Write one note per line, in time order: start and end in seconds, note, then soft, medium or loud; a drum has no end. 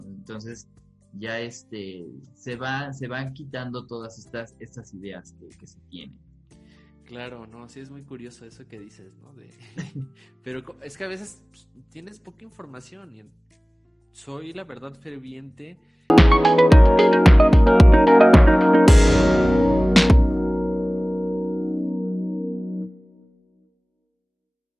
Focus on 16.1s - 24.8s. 16.10 16.68 E3 medium
16.10 16.68 B3 medium
16.10 16.68 C#4 medium
16.10 16.69 D#4 medium
16.10 16.69 G#4 medium
16.18 kick loud
16.18 snare loud
16.18 closed hi-hat soft
16.32 16.36 C#6 medium
16.32 closed hi-hat soft
16.45 16.52 G#5 medium
16.45 open hi-hat medium
16.58 16.65 B4 medium
16.58 closed hi-hat soft
16.71 17.63 F#3 medium
16.71 17.63 A#3 medium
16.71 17.63 C#4 medium
16.71 16.79 D#4 medium
16.71 17.63 D#4 medium
16.71 17.64 A#4 medium
16.71 kick loud
16.71 closed hi-hat soft
16.85 closed hi-hat soft
16.99 17.06 G#4 medium
16.99 open hi-hat loud
17.13 17.17 D#4 medium
17.13 closed hi-hat soft
17.26 kick loud
17.26 snare loud
17.26 closed hi-hat soft
17.40 17.46 D#5 medium
17.40 closed hi-hat soft
17.53 kick medium
17.53 open hi-hat medium
17.66 18.03 F#3 medium
17.66 18.03 A#3 medium
17.66 18.04 C#4 medium
17.66 18.04 D#4 medium
17.66 18.04 A#4 medium
17.66 closed hi-hat soft
17.80 kick loud
17.80 closed hi-hat soft
17.94 18.04 D#4 medium
17.94 closed hi-hat soft
18.07 18.17 F#3 medium
18.07 18.17 A#3 medium
18.07 18.17 C#4 medium
18.07 18.17 D#4 medium
18.07 18.18 A#4 medium
18.07 open hi-hat loud
18.20 18.44 F#3 medium
18.20 18.44 A#3 medium
18.20 18.44 C#4 medium
18.20 18.44 D#4 medium
18.20 18.44 A#4 medium
18.20 18.27 D#5 medium
18.20 closed hi-hat soft
18.33 kick loud
18.33 snare loud
18.33 closed hi-hat soft
18.47 18.84 F#3 medium
18.47 18.85 A#3 medium
18.47 18.85 C#4 medium
18.47 18.54 D#4 medium
18.47 18.85 D#4 medium
18.47 18.85 A#4 medium
18.47 closed hi-hat soft
18.61 open hi-hat medium
18.74 18.85 D#4 medium
18.74 closed hi-hat soft
18.87 22.80 F#3 medium
18.87 22.81 B3 medium
18.87 22.82 C#4 medium
18.87 22.82 D#4 medium
18.87 19.13 G#4 medium
18.87 22.83 A#4 medium
18.87 kick loud
18.87 crash medium
18.87 impact medium
19.96 snare medium
20.10 kick medium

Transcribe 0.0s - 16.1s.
Entonces, ya este se va, se van quitando todas estas, estas ideas que, que se tienen. Claro, no, sí es muy curioso eso que dices, ¿no? De... Pero es que a veces pues, tienes poca información y soy la verdad ferviente